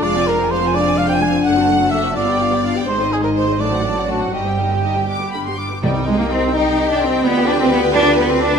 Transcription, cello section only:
X:1
M:6/8
L:1/16
Q:3/8=84
K:Cm
V:1 name="Cello section"
F,,12 | ^F,,6 G,,6 | A,,6 =A,,6 | G,,8- G,,2 z2 |
G,2 A, B, C2 E3 D C2 | =B,2 D C B,2 D2 B, C D2 |]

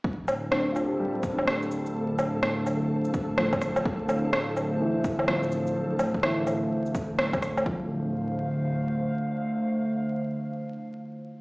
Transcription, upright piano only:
X:1
M:4/4
L:1/16
Q:"Swing 16ths" 1/4=126
K:Dm
V:1 name="Upright piano"
z4 [CD] F G2 G, C D6- | D6- D z4 z F,4- | F,8 E,4 F,4- | F,4 E,12- |
E, z12 z3 | z16 |]
V:2 name="Upright piano" clef=bass
z16 | z16 | z16 | z16 |
F,16- | F,16 |]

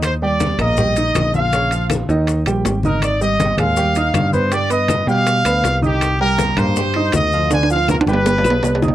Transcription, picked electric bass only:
X:1
M:4/4
L:1/8
Q:1/4=160
K:Gphr
V:1 name="Picked electric bass" clef=bass
E,,3 B,,,3 B,,,2- | B,,,3 E,,2 B,,, A,,,2- | A,,,3 E,,3 G,,2- | G,,3 =B,,2 D,, C,,2- |
C,,3 G,,3 D,,2- | D,,3 G,,,2 =B,,, C,,2 |]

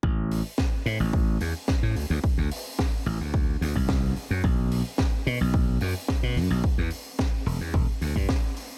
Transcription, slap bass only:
X:1
M:4/4
L:1/16
Q:1/4=109
K:Ador
V:1 name="Slap bass" clef=bass
A,,,3 z3 A,, A,,,3 E,, z2 A,, D,, D,, | z D,, z4 A,,, D,,3 D,, C,,3 z F,, | B,,,3 z3 B,, B,,,3 F,, z2 B,, F,, B,,, | z E,, z4 E,,, E,, E,,, z D,, G,, z4 |]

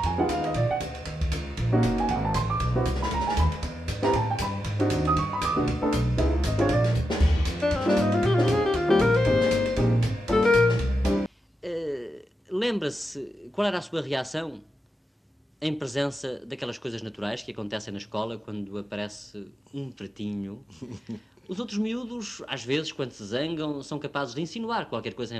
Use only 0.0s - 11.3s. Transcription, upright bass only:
X:1
M:4/4
L:1/8
Q:"Swing" 1/4=234
K:C#dor
V:1 name="Upright bass" clef=bass
=F,,2 _E,,2 A,,, z =D,,2 | D,,2 C,,2 A,,,2 F,,,2 | G,,,2 =A,,,2 B,,,2 ^B,,,2 | C,, z D,, z E,,2 G,,2 |
=A,,2 =G,,2 ^G,,2 D,,2 | =G,,2 (3E,, =D,, B,,, D,, z B,,,2 | C,,2 G,,,2 A,,,2 =D,,2 | [K:Eb] E,,2 F,,2 G,,2 A,,2 |
B,,2 F,, z E,,2 B,,,2 | A,,, z G,,,2 B,,,2 A,,, z | G,,, z B,,,2 C,,2 =E,,2 |]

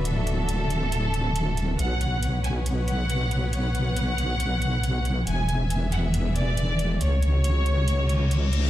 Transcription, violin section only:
X:1
M:4/4
L:1/16
Q:"Swing 16ths" 1/4=138
K:Bdor
V:1 name="Violin section"
A16 | f6 g3 z f6 | f16 | g6 f3 z d6 |
c16 |]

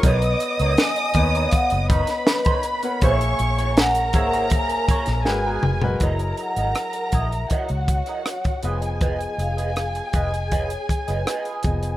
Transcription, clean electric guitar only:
X:1
M:4/4
L:1/16
Q:1/4=80
K:F#mix
V:1 name="Clean electric guitar"
[DAc] z2 [DAc] z2 [DAc] [DAc] z2 [DAc] z2 [DAc] z2 | [EGc] z2 [EGc] z2 [EGc] [EGc] z2 [EGc] z2 [B,FA] z2 | [EAd] z2 [EAd] z2 [EAd] z [EAd] z2 [EAd] z2 [^EBd] z | [^EBd] z2 [EBd] z2 [EBd] z [EBd] z2 [EBd] [EBd]2 z2 |]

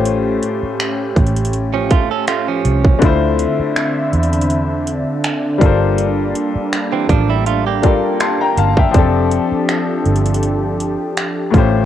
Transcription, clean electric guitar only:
X:1
M:4/4
L:1/16
Q:"Swing 16ths" 1/4=81
K:F
V:1 name="Clean electric guitar"
z8 z [^E,^C] [A,^E] [CA] [A,E] [E,C]3 | z16 | z4 z [E,C] [F,D] [G,E] [A,F] [B,G]6 z | z16 |]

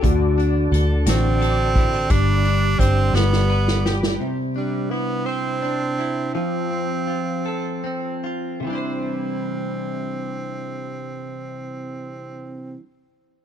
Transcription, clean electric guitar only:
X:1
M:6/8
L:1/16
Q:3/8=55
K:C
V:1 name="Clean electric guitar"
D,2 D2 A2 ^F2 A2 E F | G,2 D2 c2 G,2 B2 G2 | C,2 D2 E2 c2 D2 E2 | F,2 C2 F2 A2 C2 F2 |
[C,E,G,DEc]12- | [C,E,G,DEc]12 |]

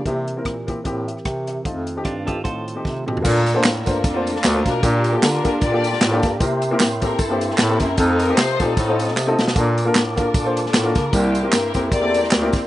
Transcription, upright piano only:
X:1
M:4/4
L:1/16
Q:"Swing" 1/4=152
K:Bb
V:1 name="Upright piano"
[B,C=EG]2 z [B,CEB]2 z [B,CEG] z [B,CEG]2 z6 | [A,CEF]2 z [A,CEG]2 z [A,CEG] z [A,CEF]2 z [A,CEG]2 z [A,CEG] z | [B,DFAB]2 z [B,DFAc]2 z [B,DFAc]2 z [B,DFAc]2 z2 [B,DFAc]2 z | [B,DFGB]2 z [B,DFGA]2 z [B,DFGA]2 z [B,DFGA]2 z2 [B,DFGA]2 z |
[B,C=EGB]2 z [B,CEGB]2 z [B,CEGA]2 z [B,CEGc]2 z2 [B,CEGB]2 z | [A,CEFA]2 z [A,CEFG]2 z [A,CEFG]2 z [A,CEFc]2 z2 [A,CEFA]2 z | [B,DFAB]2 z [B,DFAB]2 z [B,DFAB]2 z [B,DFAc]2 z2 [B,DFAB]2 z | [B,C=EGB]2 z [B,CEGB]2 z [B,CEGc]2 z [B,CEGA]2 z2 [B,CEGB]2 z |]
V:2 name="Upright piano"
C,6 z4 [G=e]2 [Bg]2 [Ge]2- | [G=e]2 z12 z2 | B,,6 z8 z2 | B,,6 z8 z2 |
C,6 z8 z2 | z16 | B,,6 z8 z2 | C,6 z8 z2 |]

